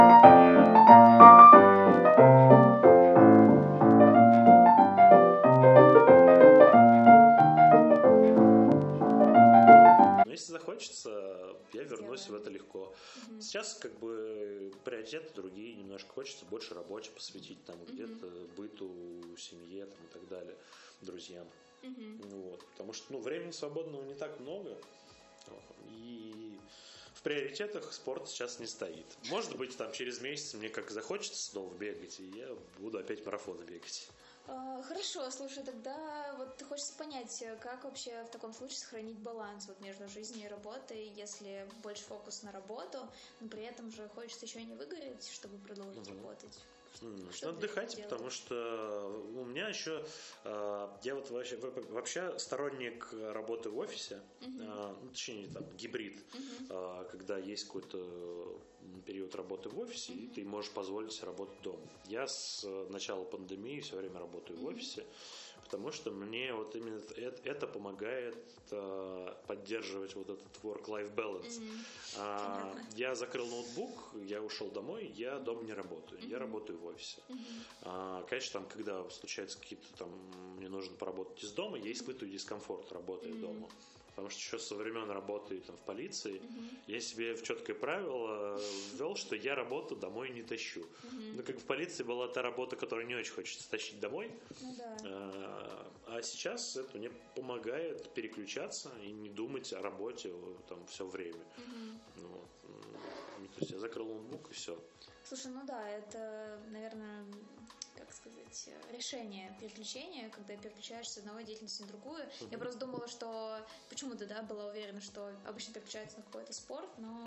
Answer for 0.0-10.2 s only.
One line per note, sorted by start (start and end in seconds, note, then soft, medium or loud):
0.10 0.23 A#5 medium
0.23 0.51 F2 medium
0.23 0.72 D5 medium
0.23 0.72 D#5 medium
0.23 0.75 G5 medium
0.56 0.74 F3 soft
0.56 0.74 A3 medium
0.56 0.74 D4 medium
0.75 0.88 A5 medium
0.87 1.16 A#2 medium
0.87 1.19 D5 medium
0.87 1.19 F5 medium
0.87 1.20 A#5 medium
1.20 1.38 F3 medium
1.20 1.38 A#3 medium
1.20 1.39 D4 medium
1.20 1.39 F5 medium
1.20 1.39 A#5 medium
1.20 1.37 D6 medium
1.39 1.53 D6 medium
1.53 1.81 G2 medium
1.53 2.02 G4 medium
1.53 2.02 B4 medium
1.53 2.05 D5 medium
1.86 2.04 F3 soft
1.86 2.04 B3 soft
1.86 2.04 D4 medium
2.05 2.18 D#5 medium
2.17 2.45 C3 medium
2.17 2.48 A#4 medium
2.17 2.48 C5 medium
2.17 2.50 E5 medium
2.50 2.68 G3 soft
2.50 2.69 A#3 soft
2.50 2.69 C4 soft
2.50 2.83 D5 medium
2.83 3.11 F2 medium
2.83 3.77 F4 soft
2.83 3.77 A4 soft
2.83 3.80 C5 medium
3.16 3.40 A1 medium
3.16 3.40 A2 medium
3.48 3.73 G1 medium
3.48 3.72 G2 medium
3.81 4.05 A1 medium
3.81 4.05 A2 medium
4.00 4.06 D5 medium
4.08 4.13 D#5 medium
4.14 4.41 A#2 medium
4.14 4.44 F5 medium
4.46 4.64 F3 soft
4.46 4.64 A#3 soft
4.46 4.65 D4 soft
4.46 4.65 F5 medium
4.66 4.78 A5 medium
4.78 5.06 G2 medium
4.78 4.97 G5 medium
4.98 5.10 F5 medium
5.11 5.29 F3 soft
5.11 5.29 B3 soft
5.11 5.29 G4 soft
5.11 5.43 D5 medium
5.44 5.71 C3 medium
5.44 5.63 D#5 medium
5.63 5.76 C5 medium
5.76 5.94 D#3 soft
5.76 5.94 C4 soft
5.76 5.94 G4 soft
5.76 5.95 D5 medium
5.95 6.08 A#4 medium
6.07 6.36 F2 medium
6.07 6.27 C5 medium
6.28 6.41 D#5 medium
6.41 6.59 D#3 soft
6.41 6.59 C4 soft
6.41 6.59 A4 soft
6.41 6.60 C5 medium
6.60 6.67 D5 medium
6.67 6.73 D#5 medium
6.73 7.01 A#2 medium
6.73 7.05 F5 medium
7.06 7.24 D3 soft
7.06 7.24 A#3 soft
7.06 7.25 A#4 soft
7.06 7.39 F5 medium
7.38 7.66 D#2 soft
7.38 7.58 G5 medium
7.57 7.71 F5 medium
7.71 7.89 D#3 soft
7.71 7.90 A#3 soft
7.71 7.90 A#4 soft
7.71 7.91 D#5 medium
7.90 8.03 D5 medium
8.03 8.30 F2 soft
8.03 8.31 A3 medium
8.03 9.01 C5 soft
8.36 8.61 A1 medium
8.36 8.61 A2 medium
8.68 8.93 G1 soft
8.68 8.93 G2 soft
9.01 9.25 A1 medium
9.01 9.25 A2 soft
9.20 9.27 D5 soft
9.27 9.34 D#5 soft
9.34 9.62 A#2 medium
9.34 9.54 F5 medium
9.54 9.67 G5 medium
9.67 9.85 D3 soft
9.67 9.85 A#3 soft
9.67 9.86 F4 soft
9.67 9.86 F5 medium
9.85 9.99 A5 medium
9.99 10.24 G2 soft
9.99 10.18 G5 medium
10.18 10.24 F5 medium